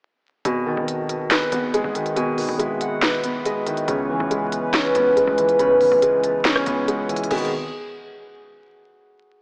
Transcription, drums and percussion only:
0.45 closed hi-hat medium
0.88 closed hi-hat medium
1.09 closed hi-hat medium
1.31 cross-stick medium
1.31 snare loud
1.31 clap medium
1.31 closed hi-hat medium
1.52 closed hi-hat medium
1.74 closed hi-hat medium
1.95 closed hi-hat medium
2.06 closed hi-hat soft
2.17 closed hi-hat medium
2.38 open hi-hat medium
2.60 closed hi-hat medium
2.81 closed hi-hat medium
3.02 cross-stick medium
3.02 snare loud
3.02 clap medium
3.02 closed hi-hat medium
3.24 closed hi-hat medium
3.45 closed hi-hat medium
3.67 closed hi-hat medium
3.77 closed hi-hat soft
3.88 closed hi-hat medium
4.31 closed hi-hat medium
4.52 closed hi-hat medium
4.73 cross-stick medium
4.73 snare loud
4.73 clap medium
4.73 closed hi-hat medium
4.95 closed hi-hat medium
5.17 closed hi-hat medium
5.38 closed hi-hat medium
5.49 closed hi-hat soft
5.59 closed hi-hat medium
5.81 open hi-hat medium
6.02 closed hi-hat medium
6.24 closed hi-hat medium
6.45 snare loud
6.45 clap medium
6.45 closed hi-hat medium
6.56 cross-stick loud
6.66 closed hi-hat medium
6.88 closed hi-hat medium
7.09 closed hi-hat medium
7.16 closed hi-hat medium
7.24 closed hi-hat medium
7.31 closed hi-hat medium
7.31 crash medium
7.38 closed hi-hat soft
7.45 closed hi-hat soft

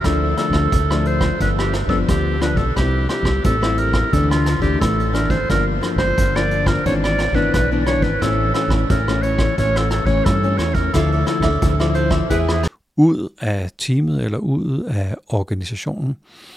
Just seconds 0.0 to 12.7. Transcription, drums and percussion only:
0.04 kick medium
0.04 cross-stick medium
0.04 closed hi-hat medium
0.37 cross-stick medium
0.37 closed hi-hat soft
0.53 kick medium
0.53 cross-stick medium
0.53 closed hi-hat soft
0.72 kick medium
0.72 closed hi-hat medium
0.90 cross-stick medium
1.05 closed hi-hat soft
1.21 kick medium
1.21 cross-stick medium
1.21 closed hi-hat soft
1.40 kick medium
1.40 closed hi-hat medium
1.59 cross-stick medium
1.59 closed hi-hat soft
1.73 cross-stick medium
1.73 closed hi-hat soft
1.89 kick medium
2.09 kick medium
2.09 cross-stick medium
2.09 closed hi-hat medium
2.41 cross-stick medium
2.41 closed hi-hat soft
2.57 kick medium
2.57 closed hi-hat soft
2.76 kick medium
2.76 cross-stick medium
2.76 closed hi-hat medium
3.09 cross-stick medium
3.09 closed hi-hat soft
3.25 kick medium
3.25 cross-stick medium
3.44 kick medium
3.44 closed hi-hat medium
3.63 cross-stick medium
3.78 closed hi-hat soft
3.93 kick medium
3.93 cross-stick medium
3.93 closed hi-hat soft
4.13 kick medium
4.13 closed hi-hat medium
4.31 cross-stick medium
4.31 closed hi-hat soft
4.46 cross-stick medium
4.46 closed hi-hat soft
4.62 kick medium
4.62 closed hi-hat soft
4.81 kick medium
4.81 cross-stick medium
4.81 closed hi-hat medium
5.00 closed hi-hat soft
5.14 cross-stick medium
5.14 closed hi-hat soft
5.30 kick medium
5.30 closed hi-hat soft
5.50 kick medium
5.50 cross-stick medium
5.50 closed hi-hat medium
5.83 cross-stick medium
5.83 closed hi-hat soft
5.98 kick medium
5.98 cross-stick medium
5.98 closed hi-hat soft
6.18 kick medium
6.18 closed hi-hat medium
6.36 cross-stick medium
6.51 closed hi-hat soft
6.66 kick medium
6.66 cross-stick medium
6.66 closed hi-hat soft
6.86 kick medium
6.86 closed hi-hat medium
7.04 cross-stick medium
7.04 closed hi-hat soft
7.19 cross-stick medium
7.19 closed hi-hat soft
7.34 kick medium
7.54 kick medium
7.54 cross-stick medium
7.54 closed hi-hat medium
7.86 cross-stick medium
7.86 closed hi-hat soft
8.02 kick medium
8.02 closed hi-hat soft
8.22 kick medium
8.22 cross-stick medium
8.22 closed hi-hat medium
8.54 cross-stick medium
8.54 closed hi-hat soft
8.70 kick medium
8.70 cross-stick medium
8.90 kick medium
8.90 closed hi-hat medium
9.08 cross-stick medium
9.23 closed hi-hat soft
9.38 kick medium
9.38 cross-stick medium
9.38 closed hi-hat soft
9.58 kick medium
9.58 closed hi-hat medium
9.76 cross-stick medium
9.76 closed hi-hat soft
9.90 cross-stick medium
9.90 closed hi-hat soft
10.06 kick medium
10.06 closed hi-hat soft
10.26 kick medium
10.26 cross-stick medium
10.26 closed hi-hat medium
10.44 closed hi-hat soft
10.59 cross-stick medium
10.59 closed hi-hat soft
10.74 kick medium
10.74 closed hi-hat soft
10.94 kick medium
10.94 cross-stick medium
10.94 closed hi-hat medium
11.27 cross-stick medium
11.27 closed hi-hat soft
11.42 kick medium
11.42 cross-stick medium
11.42 closed hi-hat soft
11.62 kick medium
11.62 closed hi-hat medium
11.80 cross-stick medium
11.95 closed hi-hat soft
12.11 kick medium
12.11 cross-stick medium
12.11 closed hi-hat soft
12.30 kick medium
12.30 closed hi-hat medium
12.48 cross-stick medium
12.48 closed hi-hat soft
12.63 cross-stick medium
12.63 closed hi-hat soft

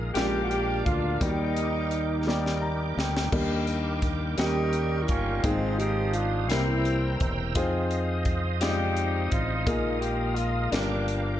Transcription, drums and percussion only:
0.15 snare medium
0.15 closed hi-hat medium
0.51 closed hi-hat soft
0.86 kick medium
0.86 closed hi-hat soft
1.21 kick medium
1.21 closed hi-hat medium
1.56 closed hi-hat soft
1.91 closed hi-hat soft
2.29 snare soft
2.46 snare soft
2.99 snare medium
3.17 snare medium
3.32 kick medium
3.32 crash medium
3.67 closed hi-hat soft
4.02 kick medium
4.02 closed hi-hat soft
4.38 snare medium
4.38 closed hi-hat medium
4.73 closed hi-hat soft
5.08 kick medium
5.08 closed hi-hat soft
5.44 kick loud
5.44 closed hi-hat medium
5.80 closed hi-hat soft
6.14 closed hi-hat soft
6.50 snare medium
6.50 closed hi-hat medium
6.85 closed hi-hat soft
7.20 kick medium
7.20 closed hi-hat medium
7.55 kick medium
7.55 closed hi-hat medium
7.91 closed hi-hat soft
8.25 kick medium
8.25 closed hi-hat soft
8.61 snare medium
8.61 closed hi-hat medium
8.97 closed hi-hat soft
9.32 kick medium
9.32 closed hi-hat medium
9.67 kick loud
9.67 closed hi-hat medium
10.02 closed hi-hat soft
10.36 closed hi-hat soft
10.72 snare medium
10.72 closed hi-hat medium
11.08 closed hi-hat soft

